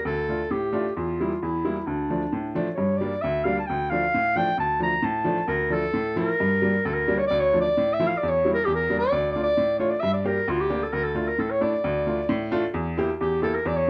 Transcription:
0.05 0.39 D2 medium
0.05 0.53 A4 medium
0.29 0.40 A3 soft
0.29 0.40 D4 soft
0.29 0.40 F4 medium
0.51 0.84 A2 medium
0.51 0.95 G4 medium
0.73 0.84 A3 medium
0.73 0.85 D4 medium
0.73 0.85 F4 medium
0.96 1.30 E2 medium
0.96 1.38 F4 medium
1.20 1.31 G3 medium
1.20 1.31 A#3 soft
1.20 1.31 E4 medium
1.42 1.76 E2 medium
1.42 1.88 E4 medium
1.65 1.76 G3 medium
1.65 1.76 A#3 medium
1.65 1.76 E4 medium
1.87 2.21 D2 medium
1.87 2.54 D4 medium
2.10 2.21 F3 medium
2.10 2.21 A3 soft
2.10 2.21 D4 medium
2.33 2.66 A2 medium
2.55 2.66 F3 medium
2.55 2.66 A3 medium
2.55 2.66 D4 medium
2.74 3.11 G2 medium
2.74 2.99 C#5 medium
2.97 3.12 G3 medium
2.97 3.23 D5 medium
3.01 3.12 A#3 medium
3.01 3.12 D4 medium
3.22 3.57 D2 medium
3.22 3.46 E5 medium
3.44 3.56 G3 medium
3.44 3.57 A#3 medium
3.44 3.57 D4 medium
3.44 3.59 F5 medium
3.59 3.68 A5 medium
3.67 4.02 D2 medium
3.67 3.91 G5 medium
3.90 4.02 F3 medium
3.90 4.02 A3 soft
3.90 4.03 D4 medium
3.90 4.38 F5 medium
4.14 4.47 A2 medium
4.36 4.47 F3 medium
4.36 4.47 A3 medium
4.36 4.47 D4 medium
4.36 4.59 G5 loud
4.58 4.92 D2 medium
4.58 4.80 A5 medium
4.80 4.92 F3 medium
4.80 4.92 A3 soft
4.80 4.92 D4 medium
4.80 5.06 A#5 medium
5.02 5.36 A2 medium
5.02 5.47 A5 medium
5.24 5.36 F3 medium
5.24 5.37 A3 medium
5.24 5.37 D4 medium
5.48 5.82 D2 medium
5.48 5.74 A#4 medium
5.70 5.82 F3 soft
5.70 5.82 A3 soft
5.70 5.82 D4 medium
5.70 6.17 A4 loud
5.94 6.27 A2 medium
6.16 6.27 F3 medium
6.16 6.28 A3 medium
6.16 6.28 E4 medium
6.16 6.87 A#4 loud
6.40 6.73 G2 medium
6.62 6.73 G3 medium
6.62 6.74 A#3 soft
6.62 6.73 D4 medium
6.85 7.18 D2 medium
6.85 6.95 A4 medium
6.94 7.20 A#4 medium
7.08 7.19 G3 medium
7.08 7.19 A#3 medium
7.08 7.19 D4 medium
7.18 7.26 C#5 medium
7.27 7.64 D2 medium
7.27 7.41 D5 loud
7.40 7.60 C#5 medium
7.53 7.64 F3 medium
7.53 7.64 A3 medium
7.53 7.64 D4 medium
7.60 7.95 D5 medium
7.77 8.10 A2 medium
7.94 8.09 E5 medium
8.00 8.10 F3 medium
8.00 8.10 A3 medium
8.00 8.10 E4 medium
8.07 8.19 F5 medium
8.18 8.30 D5 loud
8.23 8.55 E2 medium
8.28 8.53 C#5 medium
8.45 8.55 G3 medium
8.45 8.55 A#3 medium
8.45 8.56 E4 medium
8.54 8.66 A#4 loud
8.65 9.00 E2 medium
8.65 8.74 G4 medium
8.75 8.97 A#4 medium
8.90 9.00 G3 medium
8.90 9.00 A#3 medium
8.90 9.00 D4 medium
8.99 9.31 D5 medium
9.12 9.45 D2 medium
9.32 9.46 A3 soft
9.32 9.46 D4 medium
9.32 9.46 F4 medium
9.32 9.43 D5 medium
9.43 9.75 D5 loud
9.57 9.90 A2 medium
9.79 9.90 A3 medium
9.79 9.91 D4 medium
9.79 9.91 F4 medium
9.79 9.91 C#5 medium
9.90 10.02 D5 medium
10.00 10.36 G2 medium
10.00 10.12 E5 loud
10.14 10.28 D5 medium
10.24 10.35 A#3 medium
10.24 10.36 D4 medium
10.24 10.36 G4 medium
10.24 10.51 A#4 medium
10.48 10.81 D2 medium
10.48 10.62 F4 medium
10.60 10.85 G4 medium
10.70 10.81 A#3 medium
10.70 10.81 D4 medium
10.70 10.81 G4 medium
10.83 10.95 A4 medium
10.93 11.26 D2 medium
10.93 11.05 A#4 loud
11.04 11.30 A4 medium
11.15 11.26 A3 medium
11.15 11.26 D4 soft
11.15 11.26 F4 medium
11.28 11.41 A#4 medium
11.39 11.72 A2 medium
11.39 11.52 A4 medium
11.51 11.63 C#5 medium
11.61 11.72 A3 medium
11.61 11.72 D4 medium
11.61 11.72 E4 medium
11.61 12.52 D5 medium
11.84 12.17 D2 medium
12.07 12.18 A3 medium
12.07 12.18 D4 medium
12.07 12.18 F4 medium
12.29 12.63 A2 medium
12.51 12.63 A3 medium
12.51 12.63 D4 medium
12.51 12.63 F4 medium
12.74 13.08 E2 medium
12.97 13.08 A#3 medium
12.97 13.09 E4 medium
12.97 13.09 G4 medium
13.21 13.54 E2 medium
13.21 13.41 G4 medium
13.42 13.54 A#3 medium
13.42 13.54 E4 medium
13.42 13.54 G4 medium
13.42 13.56 A4 medium
13.55 13.69 A#4 medium
13.65 13.89 E2 medium
13.65 13.78 D5 medium
13.76 13.89 C#5 medium

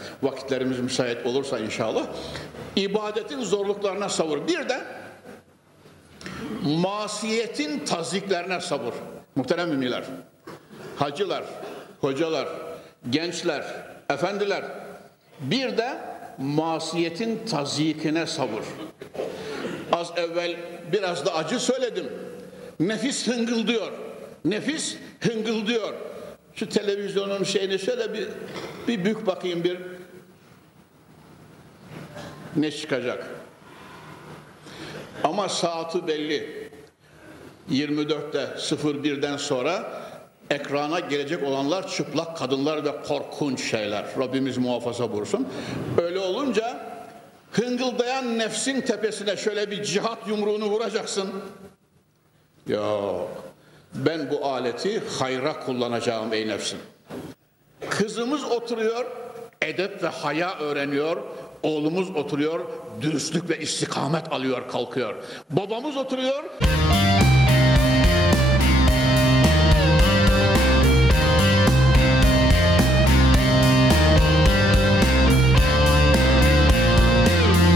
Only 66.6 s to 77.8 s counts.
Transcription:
66.63 66.90 D#2 loud
66.63 66.92 D#3 medium
66.63 66.71 C5 medium
66.63 kick loud
66.63 closed hi-hat medium
66.90 67.18 G2 medium
66.90 67.19 G3 loud
66.90 67.20 F5 medium
66.90 closed hi-hat medium
67.18 67.46 C2 medium
67.18 67.42 C3 medium
67.18 67.48 G5 loud
67.18 snare loud
67.18 closed hi-hat medium
67.47 68.00 C2 medium
67.47 68.03 C3 medium
67.47 67.74 D#5 medium
67.47 closed hi-hat medium
67.75 68.30 D#5 medium
67.75 kick medium
67.75 closed hi-hat medium
68.04 68.30 F2 medium
68.04 68.31 F3 medium
68.04 kick medium
68.04 closed hi-hat medium
68.30 68.58 C2 medium
68.30 68.54 C3 medium
68.30 68.55 D5 medium
68.30 snare loud
68.30 closed hi-hat medium
68.59 68.85 C2 medium
68.59 68.87 C3 loud
68.59 closed hi-hat medium
68.88 69.40 C2 medium
68.88 69.43 C3 loud
68.88 69.74 D#5 loud
68.88 kick loud
68.88 closed hi-hat medium
69.16 closed hi-hat medium
69.42 69.95 D#2 medium
69.42 69.98 D#3 medium
69.42 snare loud
69.42 closed hi-hat medium
69.71 70.24 C5 medium
69.71 kick medium
69.71 closed hi-hat medium
69.99 70.51 G2 medium
69.99 70.54 G3 medium
69.99 kick loud
69.99 closed hi-hat medium
70.27 70.80 C5 medium
70.27 kick medium
70.27 closed hi-hat medium
70.55 70.81 C2 medium
70.55 70.82 C3 medium
70.55 snare loud
70.55 closed hi-hat medium
70.82 71.09 C2 medium
70.82 71.05 C3 medium
70.82 71.10 A#4 medium
70.82 closed hi-hat medium
71.11 71.37 D#2 medium
71.11 71.38 D#3 loud
71.11 71.39 C5 medium
71.11 kick loud
71.11 closed hi-hat medium
71.38 71.64 G2 medium
71.38 71.66 G3 medium
71.38 71.67 C5 medium
71.38 closed hi-hat medium
71.66 71.92 C2 medium
71.66 71.89 C3 medium
71.66 71.95 C5 medium
71.66 snare loud
71.66 closed hi-hat medium
71.95 72.46 C2 medium
71.95 72.50 C3 medium
71.95 72.21 C5 medium
71.95 kick medium
71.95 closed hi-hat medium
72.22 73.03 D#5 medium
72.22 kick medium
72.22 closed hi-hat medium
72.50 72.76 F2 medium
72.50 72.78 F3 medium
72.50 kick medium
72.50 closed hi-hat medium
72.78 73.04 C2 medium
72.78 73.01 C3 medium
72.78 snare loud
72.78 closed hi-hat medium
73.06 73.32 C2 loud
73.06 73.32 C3 loud
73.06 closed hi-hat medium
73.33 73.86 C2 medium
73.33 73.89 C3 loud
73.33 74.21 D#5 loud
73.33 kick loud
73.33 closed hi-hat loud
73.62 closed hi-hat medium
73.89 74.42 D#2 medium
73.89 74.45 D#3 medium
73.89 snare loud
73.89 closed hi-hat medium
74.16 74.70 C5 medium
74.16 kick medium
74.16 closed hi-hat medium
74.45 74.98 G2 medium
74.45 75.01 G3 medium
74.45 kick loud
74.45 closed hi-hat medium
74.71 75.24 C5 medium
74.71 kick medium
74.71 closed hi-hat medium
75.01 75.28 C2 medium
75.01 75.28 C3 medium
75.01 snare loud
75.01 closed hi-hat medium
75.27 75.55 C2 medium
75.27 75.52 C3 medium
75.27 75.55 A#4 medium
75.27 closed hi-hat medium
75.55 76.09 D2 medium
75.55 76.12 D3 loud
75.55 76.68 C5 medium
75.55 kick loud
75.55 closed hi-hat medium
75.86 closed hi-hat medium
76.13 76.40 C2 medium
76.13 76.41 C3 medium
76.13 snare loud
76.13 closed hi-hat medium
76.41 76.67 D2 medium
76.41 76.68 D3 medium
76.41 closed hi-hat medium
76.69 77.22 A#1 medium
76.69 77.24 A#2 medium
76.69 77.49 C5 medium
76.69 kick medium
76.69 closed hi-hat medium
76.97 kick medium
76.97 closed hi-hat medium
77.25 77.75 F2 medium
77.25 77.75 F3 medium
77.25 snare loud
77.25 closed hi-hat medium
77.54 closed hi-hat medium

